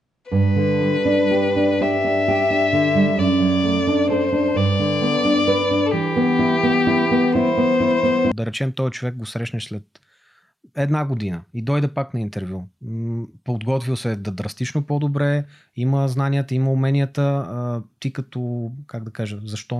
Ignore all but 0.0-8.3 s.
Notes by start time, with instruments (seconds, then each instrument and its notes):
0.31 nylon-string guitar G2, violin B4
0.56 nylon-string guitar D3
0.81 nylon-string guitar G3
1.05 nylon-string guitar D4
1.31 nylon-string guitar G4
1.56 nylon-string guitar D4
1.81 nylon-string guitar G4, violin E5
2.04 nylon-string guitar D4
2.28 nylon-string guitar G4
2.50 nylon-string guitar D4
2.73 nylon-string guitar D3
2.95 nylon-string guitar G3
3.18 nylon-string guitar F#2, violin D5
3.40 nylon-string guitar F#3
3.64 nylon-string guitar A3
3.87 nylon-string guitar D4
4.09 nylon-string guitar A4, violin C5
4.32 nylon-string guitar D4
4.55 nylon-string guitar G2, violin D5
4.79 nylon-string guitar D3
5.02 nylon-string guitar B3
5.25 nylon-string guitar D4
5.48 nylon-string guitar B4
5.71 nylon-string guitar D4
5.86 violin A4
5.91 nylon-string guitar E3, violin G4
6.16 nylon-string guitar B3
6.39 nylon-string guitar E4
6.63 nylon-string guitar B3
6.87 nylon-string guitar E4
7.11 nylon-string guitar B3
7.33 nylon-string guitar E4, violin C5
7.57 nylon-string guitar B3
7.80 nylon-string guitar E4
8.03 nylon-string guitar B3
8.25 nylon-string guitar E4